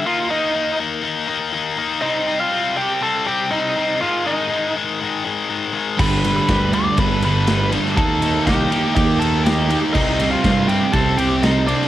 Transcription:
0.06 distorted electric guitar D#3 A#3 D#4, lead electric guitar F4 F5
0.30 distorted electric guitar D#3 A#3 D#4, lead electric guitar D#4 D#5
0.55 distorted electric guitar D#3 A#3 D#4
0.79 distorted electric guitar D#3 A#3 D#4
1.03 distorted electric guitar D#3 A#3 D#4
1.28 distorted electric guitar D#3 A#3 D#4
1.53 distorted electric guitar D#3 A#3 D#4
1.77 distorted electric guitar D#3 A#3 D#4
2.01 distorted electric guitar C3 G3 C4, lead electric guitar D#4 D#5
2.27 distorted electric guitar C3 G3 C4
2.39 lead electric guitar F4 F5
2.52 distorted electric guitar C3 G3 C4
2.76 distorted electric guitar C3 G3 C4, lead electric guitar G4 G5
3.01 distorted electric guitar C3 G3 C4, lead electric guitar A4 A5
3.26 distorted electric guitar C3 G3 C4, lead electric guitar G4 G5
3.51 distorted electric guitar C3 G3 C4, lead electric guitar D#4 D#5
3.77 distorted electric guitar C3 G3 C4
4.01 distorted electric guitar G#2 D#3 G#3, lead electric guitar F4 F5
4.25 distorted electric guitar G#2 D#3 G#3, lead electric guitar D#4 D#5
4.51 distorted electric guitar G#2 D#3 G#3
4.76 distorted electric guitar G#2 D#3 G#3
5.00 distorted electric guitar G#2 D#3 G#3
5.25 distorted electric guitar G#2 D#3 G#3
5.49 distorted electric guitar G#2 D#3 G#3
5.73 distorted electric guitar G#2 D#3 G#3
5.98 fingered electric bass G1, distorted electric guitar G2 D3 G3, lead electric guitar B4 B5, kick, crash
6.24 distorted electric guitar G2 D3 G3, snare, ride
6.36 lead electric guitar B4 B5
6.49 fingered electric bass D2, distorted electric guitar G2 D3 G3, kick, snare, ride
6.73 distorted electric guitar G2 D3 G3, lead electric guitar D5 D6, ride
6.98 fingered electric bass G1, distorted electric guitar G2 D3 G3, lead electric guitar B4 B5, kick, ride
7.22 distorted electric guitar G2 D3 G3, lead electric guitar B4 B5, ride
7.47 distorted electric guitar G2 D3 G3, snare, ride
7.72 distorted electric guitar G2 D3 G3, ride
7.86 snare
7.97 fingered electric bass D#2, distorted electric guitar D#3 A#3 D#4, lead electric guitar A4 A5, kick, ride
8.22 distorted electric guitar D#3 A#3 D#4, ride
8.46 fingered electric bass C2, distorted electric guitar D#3 A#3 D#4, lead electric guitar G4 G5, kick, snare, ride
8.70 distorted electric guitar D#3 A#3 D#4, ride
8.95 fingered electric bass D#2, distorted electric guitar D#3 A#3 D#4, lead electric guitar G4 G5, kick, ride
9.19 distorted electric guitar D#3 A#3 D#4, lead electric guitar A4 A5, ride
9.44 distorted electric guitar D#3 A#3 D#4, lead electric guitar G4 G5, snare, ride
9.70 distorted electric guitar D#3 A#3 D#4, ride
9.94 fingered electric bass C2, distorted electric guitar C3 G3 C4, lead electric guitar D#4 D#5, kick, crash
10.19 distorted electric guitar C3 G3 C4, snare, ride
10.31 lead electric guitar F4 F5
10.44 fingered electric bass G2, distorted electric guitar C3 G3 C4, kick, snare, ride
10.68 distorted electric guitar C3 G3 C4, lead electric guitar G4 G5, ride
10.93 fingered electric bass C2, distorted electric guitar C3 G3 C4, lead electric guitar A4 A5, kick, ride
11.18 distorted electric guitar C3 G3 C4, lead electric guitar G4 G5, ride
11.43 distorted electric guitar C3 G3 C4, lead electric guitar D#4 D#5, snare, ride
11.67 distorted electric guitar C3 G3 C4, lead electric guitar D4 D5, ride
11.81 snare

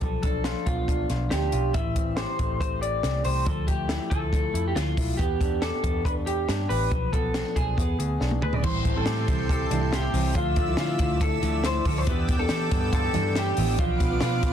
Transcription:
Already playing: clean electric guitar A4
0.01 clean electric guitar F3, kick, closed hi-hat
0.23 clean electric guitar D4 A4, kick, closed hi-hat
0.44 clean electric guitar F4, snare, closed hi-hat
0.66 picked electric bass B1, clean electric guitar B3 F4, kick, closed hi-hat
0.88 clean electric guitar D4, kick, closed hi-hat
1.10 picked electric bass B1, clean electric guitar F4, snare, closed hi-hat
1.30 picked electric bass D2, clean electric guitar D4 G4, snare, closed hi-hat
1.52 picked electric bass B1, clean electric guitar F4, closed hi-hat
1.74 picked electric bass A1, clean electric guitar E3 E5, kick, closed hi-hat
1.95 clean electric guitar C4, kick, closed hi-hat
2.16 clean electric guitar G4 C5, snare, closed hi-hat
2.38 picked electric bass A1, clean electric guitar A3, kick, closed hi-hat
2.60 clean electric guitar C4 C5, kick, closed hi-hat
2.81 clean electric guitar G4 D5, closed hi-hat
3.03 picked electric bass C2, clean electric guitar C4, snare, closed hi-hat
3.24 picked electric bass C2, clean electric guitar G4 C5, open hi-hat
3.45 picked electric bass D2, clean electric guitar F3 A4, kick, closed hi-hat
3.67 clean electric guitar A3 G4, kick, closed hi-hat
3.88 clean electric guitar E4, snare, closed hi-hat
4.10 picked electric bass D2, clean electric guitar F3 A4, kick, closed hi-hat
4.32 clean electric guitar A3, kick, closed hi-hat
4.54 picked electric bass F2, clean electric guitar E4, closed hi-hat
4.68 clean electric guitar G4
4.75 picked electric bass D2, clean electric guitar A3 F4, snare, closed hi-hat
4.97 picked electric bass B1, clean electric guitar E4, kick, open hi-hat
5.17 picked electric bass E2, clean electric guitar B3 G4, kick, closed hi-hat
5.40 clean electric guitar D4, kick, closed hi-hat
5.62 clean electric guitar G4 A4, snare, closed hi-hat
5.83 picked electric bass E2, clean electric guitar B3, kick, closed hi-hat
6.05 clean electric guitar D4 B4, kick, closed hi-hat
6.26 clean electric guitar G4, closed hi-hat
6.48 picked electric bass G2, clean electric guitar D4, snare, closed hi-hat
6.69 picked electric bass A1, clean electric guitar G4 B4, open hi-hat
6.91 picked electric bass B1, clean electric guitar F3, kick, closed hi-hat
7.12 clean electric guitar B3 A4, kick, closed hi-hat
7.34 clean electric guitar C4, snare, closed hi-hat
7.45 clean electric guitar D4
7.56 picked electric bass B1, clean electric guitar F3 G#4, kick, closed hi-hat
7.77 picked electric bass E2, clean electric guitar B3, kick, closed hi-hat
7.99 picked electric bass D2, clean electric guitar G#4, closed hi-hat
8.20 picked electric bass B1, clean electric guitar D4, snare
8.31 high tom
8.41 picked electric bass D2, clean electric guitar G#4 B4, mid tom
8.53 clean electric guitar D5, floor tom
8.62 picked electric bass A1, steel-string acoustic guitar A2 E3 G3 C4 E4, clean electric guitar E3 C5, analog synth pad A4 G5 C6, kick, crash
8.84 picked electric bass A1, clean electric guitar C4, kick, closed hi-hat
8.95 steel-string acoustic guitar A2 E3 G3 C4 E4, clean electric guitar A4
9.06 picked electric bass A2, clean electric guitar G4, snare, closed hi-hat
9.27 picked electric bass C2, steel-string acoustic guitar E3 G3 C4 E4, clean electric guitar C4, kick, closed hi-hat
9.49 clean electric guitar G4 A4, kick, closed hi-hat
9.70 picked electric bass C2, steel-string acoustic guitar A2 E3 G3 C4 E4, clean electric guitar D4, closed hi-hat
9.81 clean electric guitar E4
9.92 clean electric guitar F4 G4, snare, closed hi-hat
10.02 clean electric guitar G4
10.13 picked electric bass C2, steel-string acoustic guitar E3 G3 C4 E4, clean electric guitar C4, open hi-hat
10.34 picked electric bass D2, steel-string acoustic guitar D3 F3 A3, clean electric guitar F3 F4, analog synth pad D5 E5 E6, kick, closed hi-hat
10.56 picked electric bass D2, clean electric guitar F3, kick, closed hi-hat
10.68 steel-string acoustic guitar D3 F3 A3 E4
10.77 picked electric bass D3, clean electric guitar E4 F4, snare, closed hi-hat
10.99 picked electric bass D2, steel-string acoustic guitar D3 F3 A3 E4, clean electric guitar F3, kick, closed hi-hat
11.20 clean electric guitar E4 A4, kick, closed hi-hat
11.41 picked electric bass D2, steel-string acoustic guitar D3 F3 A3 E4, clean electric guitar A3, closed hi-hat
11.63 clean electric guitar E4 C5, snare, closed hi-hat
11.84 picked electric bass D2, steel-string acoustic guitar D3 F3 A3 E4, clean electric guitar F3 A4, kick, open hi-hat
11.98 clean electric guitar C5
12.06 picked electric bass E2, steel-string acoustic guitar E3 B3 D4 G4, clean electric guitar B3 B4, analog synth pad G5 E6, kick, closed hi-hat
12.28 picked electric bass E2, clean electric guitar B3, kick, closed hi-hat
12.38 steel-string acoustic guitar E3 B3 D4 G4, clean electric guitar A4
12.49 picked electric bass E3, clean electric guitar G4, snare, closed hi-hat
12.71 picked electric bass G2, steel-string acoustic guitar E3 B3 D4 G4, clean electric guitar B3, kick, closed hi-hat
12.93 clean electric guitar F4 A4, kick, closed hi-hat
13.04 clean electric guitar G4
13.13 picked electric bass G2, steel-string acoustic guitar E3 B3 D4 G4, clean electric guitar D4, snare, closed hi-hat
13.36 clean electric guitar G4, snare, closed hi-hat
13.57 picked electric bass A1, steel-string acoustic guitar E3 B3 D4 G4, clean electric guitar B3, open hi-hat
13.78 picked electric bass B1, steel-string acoustic guitar B2 F3 B3 D4, clean electric guitar F3 F4, analog synth pad B4 F5 D6, kick, closed hi-hat
14.00 picked electric bass B1, clean electric guitar B3, kick, closed hi-hat
14.11 steel-string acoustic guitar B2 F3 B3 D4
14.21 picked electric bass B2, clean electric guitar F4, snare, closed hi-hat
14.42 picked electric bass B1, steel-string acoustic guitar B2 F3 B3 D4, clean electric guitar B3, kick, closed hi-hat

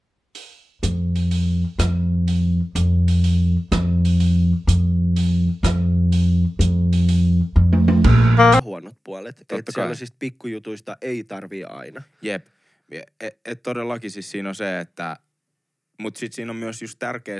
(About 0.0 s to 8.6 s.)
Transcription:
0.35 open hi-hat
0.83 upright bass F2, closed hi-hat
1.16 open hi-hat
1.31 open hi-hat
1.78 upright bass F2, cross-stick, closed hi-hat
2.28 open hi-hat
2.75 upright bass F2, closed hi-hat
3.08 open hi-hat
3.24 open hi-hat
3.72 upright bass F2, cross-stick, closed hi-hat
4.05 open hi-hat
4.20 open hi-hat
4.67 upright bass F2, closed hi-hat
5.16 open hi-hat
5.63 upright bass F2, cross-stick, closed hi-hat
6.12 open hi-hat
6.59 upright bass F2, closed hi-hat
6.93 open hi-hat
7.08 open hi-hat
7.56 upright bass F2
7.73 high tom
7.88 high tom
8.04 upright bass A#1, kick, crash
8.39 tenor saxophone A#3
8.52 tenor saxophone C4, closed hi-hat

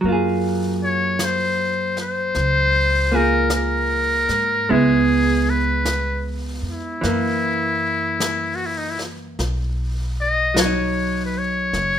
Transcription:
0.01 upright bass F#2, hollow-body jazz guitar F#3, brush sweep
0.05 hollow-body jazz guitar A#3 F4
0.12 hollow-body jazz guitar G#4
0.84 muted trumpet C#5
1.19 brush sweep, snare, hi-hat pedal
1.25 muted trumpet C5
1.97 snare
2.01 muted trumpet C5
2.35 upright bass C#2, brush sweep, snare
3.12 hollow-body jazz guitar A#3 F4 G#4
3.16 muted trumpet A#4
3.50 brush sweep, snare, hi-hat pedal
3.56 muted trumpet A#4
4.29 upright bass G#2, snare
4.68 upright bass C#2, hollow-body jazz guitar G#3 B3 E4, muted trumpet G#4, brush sweep
5.50 muted trumpet B4
5.85 brush sweep, snare, hi-hat pedal
6.62 upright bass F2
6.70 muted trumpet E4
7.01 upright bass F#2, hollow-body jazz guitar E3 A#3, brush sweep, snare
8.20 brush sweep, snare, hi-hat pedal
8.55 muted trumpet F#4
8.66 muted trumpet E4
8.77 muted trumpet D#4
8.90 muted trumpet E4
8.99 snare
9.39 upright bass B1, brush sweep, snare
10.20 muted trumpet D#5
10.54 hollow-body jazz guitar F#3, brush sweep, snare, hi-hat pedal
10.59 muted trumpet C#5
10.66 hollow-body jazz guitar D#4
11.26 muted trumpet B4
11.38 muted trumpet C#5
11.73 upright bass F#1, brush sweep, snare

